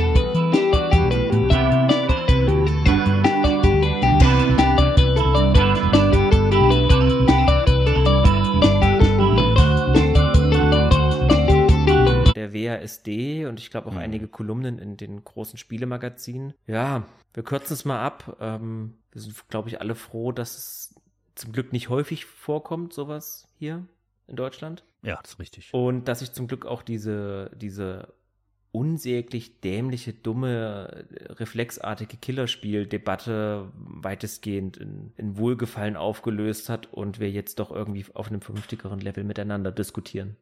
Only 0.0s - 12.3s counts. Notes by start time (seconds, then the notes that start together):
Already playing: E2 B2 E3 G3 D4 F#4 A4
0.15 B1 E2 B4, kick, closed hi-hat
0.34 E3 E4, closed hi-hat
0.53 D4 G4, snare, closed hi-hat
0.73 E3 F#4 D5, kick, closed hi-hat
0.91 E2 G2 G4, kick, closed hi-hat
1.03 B1
1.11 A2 B4, closed hi-hat
1.30 A2 B2 G4, closed hi-hat
1.41 B1
1.50 C2 C3 E3 B3 E4 G4 E5, kick, closed hi-hat
1.70 C3 G4, closed hi-hat
1.89 E4 D5, snare, closed hi-hat
2.08 E3 D4 C5, kick, closed hi-hat
2.17 E4
2.28 C2 C3 B4, kick, closed hi-hat
2.47 D2 B2 G4, closed hi-hat
2.66 A2 A4, closed hi-hat
2.85 G1 G2 D3 B3 D4 F#4 B4, kick, closed hi-hat
3.06 G2 F#4, closed hi-hat
3.24 D4 G4, snare, closed hi-hat
3.44 D3 F#4 D5, kick, snare, closed hi-hat
3.63 G1 G4, kick, closed hi-hat
3.73 D2
3.83 D4 B4, closed hi-hat
4.01 B1 D2 G4, closed hi-hat
4.11 D2
4.20 C2 C3 E3 B3 D4 B4, kick, crash
4.25 E4
4.40 closed hi-hat
4.49 B1
4.58 C2 D4 G4, snare, closed hi-hat
4.78 C2 E3 D5, kick, closed hi-hat
4.97 C2 B4, kick, closed hi-hat
5.16 E4 A4, closed hi-hat
5.25 C2
5.35 G2 D5, closed hi-hat
5.54 G1 G2 D3 B3 D4 E4 B4, kick, closed hi-hat
5.75 snare, closed hi-hat
5.83 E1
5.92 G1 D4 D5, snare, closed hi-hat
6.12 G1 D3 G4, kick, closed hi-hat
6.32 G1 A4, kick, closed hi-hat
6.52 E4 G4, closed hi-hat
6.61 B1
6.70 D2 B4, closed hi-hat
6.90 C2 C3 D4 B4, kick, closed hi-hat
7.01 E4
7.09 closed hi-hat
7.20 B1
7.28 C2 B3 G4, snare, closed hi-hat
7.38 D4
7.48 C2 E3 D5, kick, closed hi-hat
7.67 C2 B4, kick, closed hi-hat
7.86 D4 A4, closed hi-hat
7.95 C2 E4
8.04 G2 D5, closed hi-hat
8.23 G1 G2 E4 B4, kick, closed hi-hat
8.44 closed hi-hat
8.54 E1
8.62 G1 D4 D5, snare, closed hi-hat
8.82 G1 D3 G4, kick, closed hi-hat
9.00 G1 A4, kick, snare
9.19 E4 G4, mid tom
9.31 A1
9.38 D2 B4, floor tom
9.56 D2 F#4 C5, kick, closed hi-hat, splash
9.77 closed hi-hat
9.87 C2
9.95 D2 C4 A4, snare, closed hi-hat
10.15 D2 D3 D5, kick, closed hi-hat
10.34 D2 B4, kick, closed hi-hat
10.52 F#4 A4, closed hi-hat
10.62 D2
10.72 A2 D5, closed hi-hat
10.91 D2 F#4 C5, kick, closed hi-hat
11.11 snare, closed hi-hat
11.21 C2
11.30 D2 C4 D5, snare, closed hi-hat
11.48 D2 D3 G4, kick, closed hi-hat
11.69 D2 A4, kick, closed hi-hat
11.87 F#4 G4, closed hi-hat
11.98 B1
12.07 A2 B4, closed hi-hat
12.26 A1 A2 E4 B4, kick, closed hi-hat